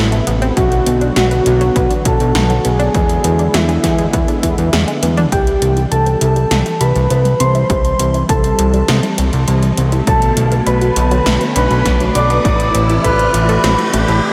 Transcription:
Already playing: A1 C3 A3 B3 E4 A4
0.12 A3, closed hi-hat
0.27 A1 B3, closed hi-hat
0.42 C4, closed hi-hat
0.57 B1 D3 F#3 B3 F#4, kick, closed hi-hat
0.72 closed hi-hat
0.86 B1 B3, closed hi-hat
1.01 D4, closed hi-hat
1.16 B1 F#4, snare, closed hi-hat
1.31 B4, closed hi-hat
1.46 B1, closed hi-hat
1.61 F#3, closed hi-hat
1.76 B1 B3, kick, closed hi-hat
1.90 D4, closed hi-hat
2.05 B1 F#4 A4, kick, closed hi-hat
2.20 B1, closed hi-hat
2.35 B1 B4, snare, closed hi-hat
2.50 F#3, closed hi-hat
2.65 B1 B3 G#4, closed hi-hat
2.79 D4, closed hi-hat
2.94 E2 D3 G#3 B3 E4, kick, closed hi-hat
3.09 closed hi-hat
3.24 E2 B3, closed hi-hat
3.39 D4, closed hi-hat
3.54 E2 E4, snare, closed hi-hat
3.69 G#4, closed hi-hat
3.84 E2, kick, snare, closed hi-hat
3.99 G#3, closed hi-hat
4.13 E2 B3, kick, closed hi-hat
4.28 D4, closed hi-hat
4.43 E2 E4, kick, closed hi-hat
4.58 E2, closed hi-hat
4.73 E2 G#4, snare, closed hi-hat
4.88 G#3, closed hi-hat
5.02 E2 B3, closed hi-hat, high tom
5.17 D4, closed hi-hat, mid tom
5.32 C2 E3 G3 C4 G4 G5, kick, closed hi-hat, riser
5.47 closed hi-hat
5.62 C2 C4, closed hi-hat
5.77 E4, closed hi-hat
5.91 C2 G4 A4 A5, closed hi-hat
6.06 C5, closed hi-hat
6.21 C2, closed hi-hat
6.36 G3, closed hi-hat
6.51 C2 C4, snare, closed hi-hat
6.66 E4, closed hi-hat
6.81 C2 G4 B4 B5, closed hi-hat
6.96 C2, closed hi-hat
7.10 C2 C5, closed hi-hat
7.25 G3, closed hi-hat
7.40 C2 C4 C5 C6, closed hi-hat
7.55 E4, closed hi-hat
7.70 C2 G3, kick, closed hi-hat
7.85 closed hi-hat
7.99 C2 C4, closed hi-hat
8.14 E4, closed hi-hat
8.29 C2 G4 A4 A5, kick, closed hi-hat
8.44 C5, closed hi-hat
8.59 C2, closed hi-hat
8.74 G3, closed hi-hat
8.88 C2 C4, snare, closed hi-hat
9.03 E4, closed hi-hat
9.18 C2 G4, closed hi-hat
9.33 C2, closed hi-hat
9.48 C2 C5, closed hi-hat
9.63 G3, closed hi-hat
9.77 C2 C4, closed hi-hat
9.92 E4, closed hi-hat
10.07 B1 D3 F#3 A3 B3 F#4 A4 A5, kick, closed hi-hat
10.22 closed hi-hat
10.37 B1 A3, closed hi-hat
10.52 B3, closed hi-hat
10.66 B1 D4 B4 B5, closed hi-hat
10.81 F#4, closed hi-hat
10.96 B1, closed hi-hat
11.11 F#3, closed hi-hat
11.26 B1 A3, snare, closed hi-hat
11.41 B3, closed hi-hat
11.56 B1 D4 B4 B5, closed hi-hat
11.71 B1, closed hi-hat
11.85 B1 F#4, kick, snare, closed hi-hat
12.00 F#3, closed hi-hat
12.15 B1 A3 D5 D6, closed hi-hat
12.30 B3, closed hi-hat
12.45 A1 C3 E3 A3 E4, kick, closed hi-hat
12.60 closed hi-hat
12.74 A1 C4, closed hi-hat
12.89 E4, closed hi-hat
13.04 A1 A4 B4 B5, kick, closed hi-hat
13.19 C5, closed hi-hat
13.34 A1, closed hi-hat
13.49 A3, closed hi-hat
13.64 A1 C4, snare, closed hi-hat
13.78 E4, closed hi-hat
13.93 A1 A3, closed hi-hat
14.08 A1 A3, closed hi-hat

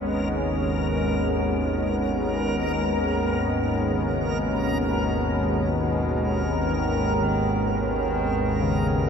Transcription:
Already playing: G#1 D#2 D#3 G#3 B3 C#4 A#4
0.13 C#3
1.08 B2
2.03 D#3
2.99 D#3
3.91 C#3
4.85 B2
5.80 B2
6.70 D#3 E3
7.21 D#3
7.68 D#3
8.61 C#3

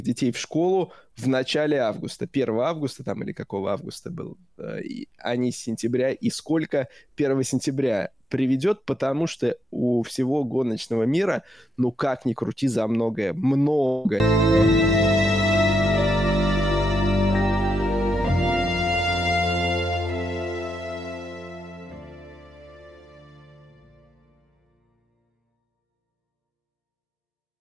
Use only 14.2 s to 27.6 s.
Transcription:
Already playing: A1 A2 E4 A4 C5 E5 E6 G6 A#6
14.60 G1 G2 F4 D5 E5 A#5
15.98 D5
17.33 G4 A#6
17.80 A#4
18.27 F1 F2 F4 A4 C5 F5
20.08 E5
21.91 D2 D3 F4 D5 C7
23.76 A#1 A#2 A#4 A#5

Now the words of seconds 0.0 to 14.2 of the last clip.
детей в школу в начале августа, 1 августа там или какого августа был, э, и, а не сентября, и сколько 1 сентября приведет, потому что у всего гоночного мира, ну как ни крути, за многое, много